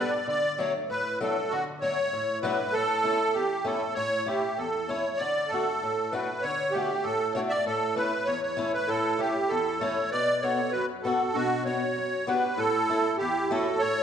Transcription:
0.00 0.13 G2 medium
0.00 0.11 G3 medium
0.00 0.11 B3 medium
0.00 0.12 D4 medium
0.00 0.11 G4 medium
0.00 0.11 B4 medium
0.00 0.27 D5 medium
0.28 0.74 D3 medium
0.28 0.61 D5 loud
0.58 0.73 F#3 medium
0.58 0.73 A3 medium
0.58 0.74 D4 medium
0.58 0.73 C#5 medium
0.90 1.36 A2 medium
0.90 1.19 B4 medium
1.21 1.35 F#3 medium
1.21 1.35 A3 medium
1.21 1.36 D4 medium
1.21 1.53 A4 medium
1.50 1.98 D3 medium
1.50 1.64 F#4 medium
1.81 1.96 F#3 medium
1.81 1.97 A3 medium
1.81 1.97 D4 medium
1.81 2.39 C#5 medium
2.13 2.59 A2 medium
2.42 2.57 F#3 medium
2.42 2.58 A3 medium
2.42 2.58 D4 loud
2.42 2.74 B4 medium
2.73 3.20 A2 medium
2.73 3.37 A4 loud
3.04 3.18 A3 medium
3.04 3.18 C#4 medium
3.04 3.19 E4 medium
3.34 3.81 E2 medium
3.34 3.66 G4 medium
3.65 3.79 A3 medium
3.65 3.80 C#4 medium
3.65 3.80 E4 medium
3.65 3.94 A4 medium
3.94 4.43 A2 medium
3.94 4.27 C#5 loud
4.26 4.41 A3 medium
4.26 4.41 C#4 medium
4.26 4.41 E4 medium
4.26 4.59 G4 medium
4.57 5.05 E2 medium
4.57 4.90 A4 medium
4.88 5.03 A3 medium
4.88 5.03 C#4 medium
4.88 5.04 E4 medium
4.88 5.21 C#5 medium
5.17 5.67 D3 medium
5.17 5.51 D5 loud
5.48 5.65 A3 medium
5.48 6.13 A4 medium
5.52 5.66 D4 medium
5.52 5.66 F#4 medium
5.83 6.29 A2 medium
6.12 6.27 A3 medium
6.12 6.27 D4 medium
6.12 6.28 F#4 medium
6.12 6.44 B4 medium
6.42 6.90 D3 medium
6.42 6.75 C#5 loud
6.72 6.89 A3 medium
6.72 7.05 G4 medium
6.76 6.89 D4 medium
6.76 6.90 F#4 medium
7.04 7.51 A2 medium
7.04 7.33 A4 medium
7.35 7.49 A3 medium
7.35 7.50 D4 medium
7.35 7.50 F#4 medium
7.35 7.40 C#5 medium
7.49 7.65 D5 loud
7.49 7.52 E5 medium
7.66 8.12 A2 medium
7.66 7.95 A4 medium
7.96 8.11 A3 medium
7.96 8.11 C#4 medium
7.96 8.11 E4 medium
7.96 8.28 B4 medium
8.25 8.74 E2 medium
8.25 8.41 C#5 medium
8.43 8.72 C#5 medium
8.57 8.72 A3 medium
8.57 8.72 C#4 medium
8.57 8.72 E4 medium
8.74 8.90 B4 loud
8.86 9.35 A2 medium
8.86 9.16 E4 medium
8.86 9.21 A4 loud
9.19 9.33 A3 medium
9.19 9.34 C#4 medium
9.19 9.48 E4 medium
9.19 9.34 E4 medium
9.19 9.51 G4 medium
9.49 9.97 E2 medium
9.49 9.79 E4 medium
9.49 9.82 A4 medium
9.80 9.96 A3 medium
9.80 9.96 C#4 medium
9.80 9.96 E4 medium
9.80 10.10 A4 medium
9.80 10.10 C#5 medium
10.11 10.59 B2 medium
10.11 10.41 B4 medium
10.11 10.45 D5 loud
10.42 10.58 B3 medium
10.42 10.58 D4 soft
10.42 10.59 F#4 medium
10.42 10.71 A4 medium
10.42 10.72 C#5 medium
10.71 11.21 F#2 medium
10.71 10.87 F#4 medium
10.71 10.86 B4 medium
11.02 11.19 B3 medium
11.02 11.20 D4 medium
11.02 11.33 F#4 medium
11.02 11.36 A4 medium
11.07 11.20 F#4 medium
11.34 11.82 B2 medium
11.34 11.64 D4 medium
11.34 11.64 F#4 loud
11.65 11.80 B3 medium
11.65 11.81 D4 medium
11.65 12.24 F#4 medium
11.65 11.81 F#4 medium
11.65 12.30 C#5 medium
11.96 12.43 F#2 medium
12.26 12.42 B3 medium
12.26 12.42 D4 medium
12.26 12.43 F#4 medium
12.26 12.56 G4 medium
12.26 12.60 B4 medium
12.58 13.04 A2 medium
12.58 13.16 E4 medium
12.58 13.16 A4 loud
12.89 13.04 A3 medium
12.89 13.04 C#4 medium
12.89 13.04 E4 medium
13.18 13.66 E2 medium
13.18 13.49 E4 medium
13.18 13.51 G4 loud
13.50 13.65 A3 medium
13.50 13.65 C#4 medium
13.50 13.65 E4 loud
13.50 13.80 F#4 medium
13.50 13.82 A4 medium
13.79 14.02 A2 medium
13.79 14.02 A4 medium
13.79 14.02 C#5 loud

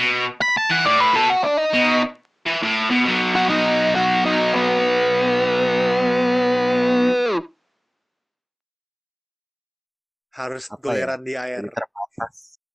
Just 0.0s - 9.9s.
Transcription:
0.00 0.25 B2 loud
0.42 0.56 B5 medium
0.57 0.71 A5 medium
0.70 0.85 E3 medium
0.70 0.86 F#5 medium
0.86 1.13 A2 loud
0.86 1.00 D5 medium
1.00 1.15 B4 medium
1.14 1.30 B2 loud
1.14 1.30 A4 medium
1.30 1.44 F#4 medium
1.43 1.57 D4 medium
1.57 2.01 D#4 medium
1.74 2.01 B2 loud
2.46 2.62 E3 medium
2.62 2.90 A2 loud
2.90 3.05 B2 loud
3.06 7.08 B2 medium
3.06 7.10 F#3 loud
3.06 7.12 B3 loud
3.36 3.49 F#4 medium
3.49 3.93 D#4 medium
3.95 4.24 F#4 medium
4.25 4.54 D#4 medium
4.54 7.37 B3 medium

